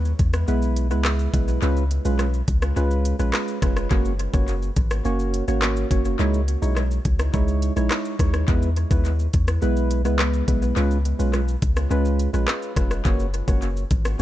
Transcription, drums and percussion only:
0.05 shaker medium
0.19 kick loud
0.19 closed hi-hat medium
0.19 shaker medium
0.33 cross-stick loud
0.33 shaker medium
0.48 shaker medium
0.62 shaker medium
0.76 closed hi-hat medium
0.76 shaker medium
0.91 shaker medium
1.05 cross-stick loud
1.05 clap loud
1.05 shaker medium
1.19 shaker medium
1.34 kick loud
1.34 closed hi-hat medium
1.34 shaker medium
1.48 shaker medium
1.62 shaker medium
1.77 shaker medium
1.91 closed hi-hat medium
1.91 shaker medium
2.05 shaker medium
2.19 cross-stick loud
2.19 shaker medium
2.34 shaker medium
2.48 kick loud
2.48 closed hi-hat medium
2.48 shaker medium
2.62 cross-stick loud
2.62 shaker medium
2.76 shaker medium
2.91 shaker medium
3.05 closed hi-hat medium
3.05 shaker medium
3.19 shaker medium
3.33 cross-stick loud
3.33 clap loud
3.33 shaker medium
3.48 shaker medium
3.62 kick loud
3.62 cross-stick loud
3.62 closed hi-hat medium
3.62 shaker medium
3.77 cross-stick medium
3.77 shaker medium
3.91 kick loud
3.91 shaker medium
4.05 shaker medium
4.19 closed hi-hat medium
4.19 shaker soft
4.34 kick loud
4.34 shaker medium
4.48 shaker medium
4.62 shaker medium
4.76 kick loud
4.76 closed hi-hat medium
4.76 shaker medium
4.91 cross-stick loud
4.91 shaker medium
5.05 shaker medium
5.19 shaker medium
5.34 closed hi-hat medium
5.34 shaker medium
5.48 shaker medium
5.62 cross-stick loud
5.62 clap loud
5.62 shaker medium
5.76 shaker medium
5.91 kick loud
5.91 closed hi-hat medium
5.91 shaker medium
6.05 shaker medium
6.19 shaker medium
6.34 shaker medium
6.48 closed hi-hat medium
6.48 shaker soft
6.62 shaker medium
6.76 cross-stick loud
6.76 shaker medium
6.91 shaker medium
7.05 kick loud
7.05 closed hi-hat medium
7.05 shaker medium
7.19 cross-stick loud
7.19 shaker medium
7.34 kick loud
7.34 shaker medium
7.48 shaker medium
7.62 closed hi-hat medium
7.62 shaker medium
7.77 shaker medium
7.91 cross-stick loud
7.91 clap loud
7.91 shaker medium
8.05 shaker medium
8.19 kick loud
8.19 cross-stick medium
8.19 closed hi-hat medium
8.19 shaker medium
8.34 cross-stick loud
8.34 shaker medium
8.48 kick loud
8.48 shaker medium
8.62 shaker medium
8.76 closed hi-hat medium
8.76 shaker soft
8.91 kick loud
8.91 shaker medium
9.05 shaker medium
9.19 shaker medium
9.33 kick loud
9.33 closed hi-hat medium
9.33 shaker medium
9.48 cross-stick loud
9.48 shaker medium
9.62 shaker medium
9.76 shaker medium
9.91 closed hi-hat medium
9.91 shaker medium
10.05 shaker medium
10.19 cross-stick loud
10.19 clap loud
10.19 shaker medium
10.34 shaker medium
10.48 kick loud
10.48 closed hi-hat medium
10.48 shaker medium
10.62 shaker medium
10.77 shaker medium
10.91 shaker medium
11.05 closed hi-hat medium
11.05 shaker soft
11.20 shaker medium
11.33 cross-stick medium
11.33 shaker medium
11.48 shaker medium
11.62 kick loud
11.62 closed hi-hat medium
11.62 shaker medium
11.76 cross-stick loud
11.76 shaker medium
11.91 shaker medium
12.05 shaker medium
12.19 closed hi-hat medium
12.19 shaker medium
12.34 shaker medium
12.48 cross-stick loud
12.48 clap loud
12.48 shaker medium
12.62 shaker medium
12.76 kick loud
12.76 cross-stick medium
12.76 closed hi-hat medium
12.76 shaker medium
12.91 cross-stick medium
12.91 shaker medium
13.05 kick loud
13.05 shaker medium
13.20 shaker medium
13.34 closed hi-hat medium
13.34 shaker medium
13.48 kick loud
13.48 shaker medium
13.62 shaker medium
13.77 shaker medium
13.91 kick loud
13.91 closed hi-hat medium
13.91 shaker medium
14.05 cross-stick loud
14.05 shaker medium

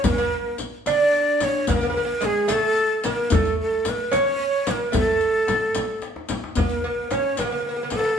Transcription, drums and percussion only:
0.04 riq medium
0.04 frame drum loud
0.04 tombak dum medium
0.18 riq soft
0.33 tombak ka soft
0.58 riq soft
0.58 frame drum medium
0.86 riq soft
0.86 tombak tek medium
0.86 frame drum medium
1.14 riq soft
1.14 tombak ka soft
1.40 riq soft
1.40 tombak tek medium
1.40 frame drum medium
1.67 riq medium
1.67 tombak dum medium
1.67 frame drum medium
1.81 riq soft
1.96 tombak ka soft
2.22 riq soft
2.22 tombak tek soft
2.22 frame drum medium
2.48 riq medium
2.48 tombak tek medium
2.48 frame drum medium
2.76 riq soft
2.76 tombak ka soft
3.04 riq medium
3.04 tombak tek medium
3.04 frame drum medium
3.30 riq medium
3.30 tombak dum loud
3.30 frame drum loud
3.45 riq soft
3.58 tombak ka soft
3.85 riq medium
3.85 tombak tek medium
3.85 frame drum medium
4.12 riq medium
4.12 tombak tek medium
4.12 frame drum medium
4.39 riq soft
4.39 tombak ka soft
4.67 riq medium
4.67 tombak tek medium
4.67 frame drum medium
4.93 riq medium
4.93 frame drum loud
4.93 tombak dum medium
5.08 tombak ka soft
5.21 riq soft
5.48 riq soft
5.48 tombak tek medium
5.48 frame drum medium
5.75 riq medium
5.75 tombak tek medium
5.75 frame drum medium
6.02 riq soft
6.02 tombak tek medium
6.16 tombak ka medium
6.29 riq medium
6.29 tombak tek medium
6.29 frame drum medium
6.44 tombak ka medium
6.55 riq medium
6.55 frame drum medium
6.55 tombak dum medium
6.69 riq soft
6.85 tombak ka soft
7.11 riq soft
7.11 tombak tek medium
7.11 frame drum medium
7.37 riq soft
7.37 tombak tek medium
7.37 frame drum medium
7.90 riq soft
7.90 tombak tek medium
7.90 frame drum medium

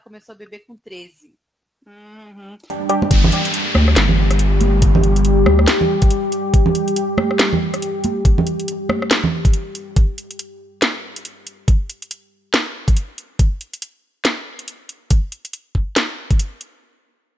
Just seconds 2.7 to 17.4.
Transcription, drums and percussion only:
2.89 closed hi-hat medium
3.02 muted conga medium
3.02 high conga medium
3.11 kick loud
3.11 closed hi-hat medium
3.24 low conga loud
3.32 closed hi-hat medium
3.45 closed hi-hat medium
3.54 closed hi-hat medium
3.75 cross-stick medium
3.75 high conga medium
3.88 cross-stick medium
3.96 snare loud
3.96 closed hi-hat medium
4.08 low conga medium
4.31 cross-stick soft
4.31 closed hi-hat medium
4.39 closed hi-hat medium
4.61 closed hi-hat medium
4.61 high conga medium
4.82 kick loud
4.82 closed hi-hat medium
4.95 low conga loud
5.03 closed hi-hat medium
5.16 closed hi-hat soft
5.25 closed hi-hat medium
5.46 cross-stick medium
5.46 high conga medium
5.59 cross-stick soft
5.68 snare loud
5.68 closed hi-hat medium
5.81 low conga medium
6.02 kick loud
6.02 closed hi-hat medium
6.11 closed hi-hat medium
6.32 closed hi-hat medium
6.54 kick loud
6.54 closed hi-hat medium
6.66 low conga medium
6.75 closed hi-hat medium
6.88 closed hi-hat soft
6.96 closed hi-hat medium
7.18 cross-stick medium
7.18 high conga medium
7.31 cross-stick soft
7.39 snare loud
7.39 closed hi-hat medium
7.53 low conga medium
7.74 cross-stick soft
7.74 closed hi-hat medium
7.82 closed hi-hat medium
8.04 closed hi-hat medium
8.04 high conga medium
8.25 kick loud
8.25 closed hi-hat medium
8.38 low conga medium
8.47 closed hi-hat soft
8.60 closed hi-hat soft
8.68 closed hi-hat medium
8.89 cross-stick medium
8.89 high conga medium
9.02 cross-stick medium
9.11 snare loud
9.11 closed hi-hat medium
9.24 low conga medium
9.45 kick loud
9.45 closed hi-hat soft
9.53 closed hi-hat medium
9.75 closed hi-hat soft
9.96 kick loud
9.96 closed hi-hat medium
10.18 closed hi-hat soft
10.31 closed hi-hat soft
10.39 closed hi-hat medium
10.82 snare loud
10.82 closed hi-hat medium
11.16 closed hi-hat soft
11.25 closed hi-hat medium
11.47 closed hi-hat soft
11.68 kick loud
11.68 closed hi-hat medium
11.90 closed hi-hat medium
12.02 closed hi-hat soft
12.11 closed hi-hat medium
12.54 snare loud
12.54 closed hi-hat medium
12.88 kick medium
12.88 closed hi-hat soft
12.97 closed hi-hat medium
13.18 closed hi-hat soft
13.39 kick loud
13.39 closed hi-hat medium
13.61 closed hi-hat soft
13.73 closed hi-hat soft
13.82 closed hi-hat medium
14.25 snare loud
14.25 closed hi-hat medium
14.59 closed hi-hat soft
14.68 closed hi-hat medium
14.89 closed hi-hat medium
15.11 kick loud
15.11 closed hi-hat medium
15.32 closed hi-hat medium
15.45 closed hi-hat medium
15.53 closed hi-hat medium
15.75 kick medium
15.96 snare loud
15.96 closed hi-hat medium
16.31 kick medium
16.31 closed hi-hat medium
16.39 closed hi-hat medium
16.61 closed hi-hat soft

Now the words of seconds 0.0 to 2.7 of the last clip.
que começou a beber com 13. Uhum.